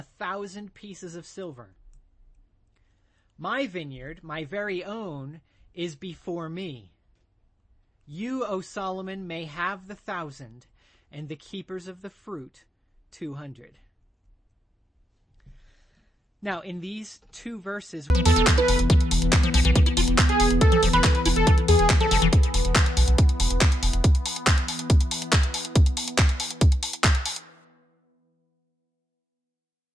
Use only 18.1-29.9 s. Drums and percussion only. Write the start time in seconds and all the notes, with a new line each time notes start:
18.15 closed hi-hat
18.25 open hi-hat
18.36 closed hi-hat
18.47 kick, clap, closed hi-hat
18.58 closed hi-hat
18.68 open hi-hat
18.79 closed hi-hat
18.90 kick, closed hi-hat
19.01 closed hi-hat
19.11 open hi-hat
19.22 closed hi-hat
19.33 kick, clap, closed hi-hat
19.43 closed hi-hat
19.54 open hi-hat
19.65 closed hi-hat
19.76 kick, closed hi-hat
19.86 closed hi-hat
19.97 open hi-hat
20.08 closed hi-hat
20.18 kick, clap, closed hi-hat
20.29 closed hi-hat
20.40 open hi-hat
20.51 closed hi-hat
20.61 kick, closed hi-hat
20.72 closed hi-hat
20.83 open hi-hat
20.93 closed hi-hat
21.04 kick, clap, closed hi-hat
21.15 closed hi-hat
21.26 open hi-hat
21.36 closed hi-hat
21.47 kick, closed hi-hat
21.58 closed hi-hat
21.68 open hi-hat
21.79 closed hi-hat
21.90 kick, clap, closed hi-hat
22.00 closed hi-hat
22.11 open hi-hat
22.22 closed hi-hat
22.33 kick, closed hi-hat
22.43 closed hi-hat
22.54 open hi-hat
22.65 closed hi-hat
22.76 kick, clap, closed hi-hat
22.86 closed hi-hat
22.97 open hi-hat
23.08 closed hi-hat
23.18 kick, closed hi-hat
23.29 closed hi-hat
23.40 open hi-hat
23.51 closed hi-hat
23.61 kick, clap, closed hi-hat
23.72 closed hi-hat
23.83 open hi-hat
23.93 closed hi-hat
24.04 kick, closed hi-hat
24.15 closed hi-hat
24.26 open hi-hat
24.36 closed hi-hat
24.47 kick, clap, closed hi-hat
24.58 closed hi-hat
24.68 open hi-hat
24.79 closed hi-hat
24.90 kick, closed hi-hat
25.01 closed hi-hat
25.11 open hi-hat
25.22 closed hi-hat
25.33 kick, clap, closed hi-hat
25.43 closed hi-hat
25.54 open hi-hat
25.65 closed hi-hat
25.76 kick, closed hi-hat
25.86 closed hi-hat
25.97 open hi-hat
26.08 closed hi-hat
26.18 kick, clap, closed hi-hat
26.29 closed hi-hat
26.40 open hi-hat
26.51 closed hi-hat
26.61 kick, closed hi-hat
26.72 closed hi-hat
26.83 open hi-hat
26.93 closed hi-hat
27.04 kick, clap, closed hi-hat
27.15 closed hi-hat
27.26 open hi-hat
27.36 closed hi-hat